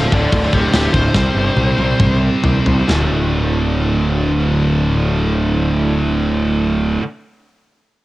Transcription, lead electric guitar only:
Already playing: C5 F5
0.14 A4 D5
0.32 A4 D5
0.53 G4 C5
0.72 G4 C5
0.93 C5

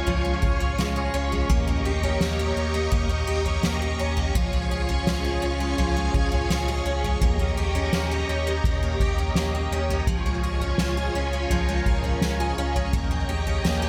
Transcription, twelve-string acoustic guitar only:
Already playing: G#3 C#4 G#4
0.07 F3
0.25 G#3
0.42 G#4
0.60 C#4
0.78 G#3
0.96 G#4
1.14 C#4
1.32 G#3
1.49 A#3
1.67 A#3
1.85 G4
2.03 C#4
2.21 A#3
2.39 G4
2.57 C#4
2.74 A#3
2.92 A#3
3.09 A#3
3.27 G4
3.46 C#4
3.63 A#3
3.82 G4
3.99 C#4
4.17 A#3
4.35 F3
4.53 G#3
4.71 G#4
4.89 C#4
5.07 G#3
5.25 G#4
5.42 C#4
5.60 G#3
5.78 F3
5.97 G#3
6.14 G#4
6.32 C#4
6.50 G#3
6.68 G#4
6.86 C#4
7.04 G#3
7.22 A#3
7.39 A#3
7.57 G4
7.75 C#4
7.93 A#3
8.11 G4
8.29 C#4
8.47 A#3
8.65 A#3
8.83 A#3
9.01 G4
9.18 C#4
9.36 A#3
9.55 G4
9.72 C#4
9.90 A#3
10.07 F3
10.26 G#3
10.44 G#4
10.61 C#4
10.80 G#3
10.97 G#4
11.15 C#4
11.33 G#3
11.51 F3
11.69 G#3
11.86 G#4
12.04 C#4
12.22 G#3
12.40 G#4
12.58 C#4
12.76 G#3
12.93 A#3
13.11 A#3
13.29 G4
13.47 C#4
13.65 A#3
13.82 G4

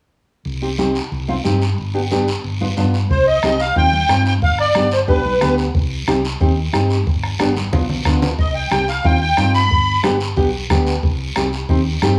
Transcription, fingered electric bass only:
0.45 C2
1.12 C2
1.45 G2
1.78 G1
2.44 G1
2.78 G2
3.10 C2
3.43 C2
3.76 D#2
4.09 G2
4.42 G1
4.75 G1
5.08 B1
5.42 D2
5.75 C2
6.08 C2
6.41 D#2
6.74 G2
7.07 G1
7.40 G1
7.73 B1
8.05 D2
8.38 C2
8.71 C2
9.05 D#2
9.38 G2
9.70 G1
10.04 G1
10.37 B1
10.70 D2
11.03 C2
11.37 C2
11.69 D#2
12.02 G2

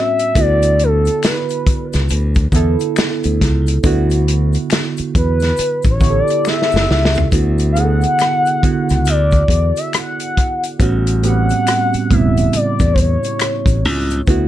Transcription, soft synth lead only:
Already playing: E5
0.40 D5
0.83 A4
1.26 B4
5.17 B4
5.90 C#5
6.19 D5
6.47 E5
7.72 F5
7.79 F#5
9.09 D5
9.78 E5
9.96 F#5
11.26 F#5
12.13 E5
12.56 D5
12.93 C5
12.99 C#5

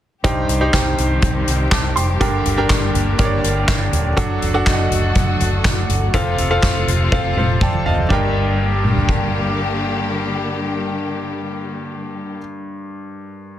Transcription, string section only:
0.24 D#3 G3 C4 G4
2.21 D3 A#3
4.18 F#3 A3 F#4
6.13 C3 F3 F4
8.10 D3 G3 A#3 G4

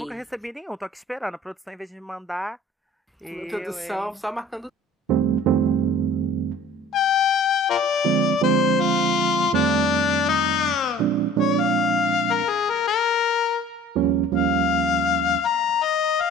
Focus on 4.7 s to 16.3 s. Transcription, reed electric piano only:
5.09 F2 D#3 G3 A3 C4
5.46 F2 D#3 G3 A3 C4
8.05 D3 F3 G#3 C4
8.42 D3 F3 G#3 C4
9.53 F2 D#3 G3 A3 C4
10.99 A#2 F3 G#3 C4 D4
11.36 A#2 F3 G#3 C4 D4
13.96 D#2 F3 G3 A#3 C#4
14.32 D#2 F3 G3 A#3 C#4

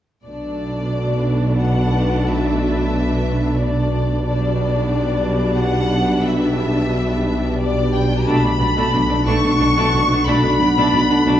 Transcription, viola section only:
0.26 A3 D4
4.26 G3 D4
8.27 A3 D4
8.43 A3 D4
8.60 A3 D4
8.76 A3 D4
8.93 A3 D4
9.09 A3 D4
9.26 A3 D4
9.44 A3 D4
9.60 A3 D4
9.77 A3 D4
9.93 A3 D4
10.10 A3 D4
10.27 A3 D4
10.44 A3 D4
10.61 A3 D4
10.77 A3 D4
10.93 A3 D4
11.10 A3 D4
11.26 A3 D4

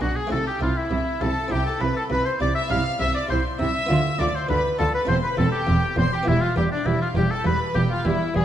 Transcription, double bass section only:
0.02 B1
0.32 C2
0.62 C2
0.91 C2
1.22 C2
1.51 C2
1.81 C2
2.10 C2
2.41 C2
2.71 C2
3.01 C2
3.31 C2
3.60 C2
3.90 D2
4.20 D2
4.50 D2
4.80 D2
5.09 E1
5.39 E1
5.68 E1
5.98 E1
6.28 E1
6.57 E1
6.87 E1
7.16 E1
7.46 E1
7.76 E1
8.05 E1
8.35 E1

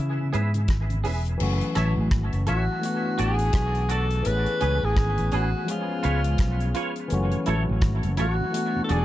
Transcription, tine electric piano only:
Already playing: E3 B3 C#4 G#4
1.37 E3 F#3 A3
1.41 C#4 F#4
2.79 E3 A3 B3
2.84 D4 F#4
4.22 E3 A3 B3
4.27 C#4 G#4
5.64 F3 G#3 B3
5.69 C#4 G#4
7.08 E3 F#3 A3
7.13 C#4 F#4
8.51 E3 A3 B3
8.55 D4 F#4

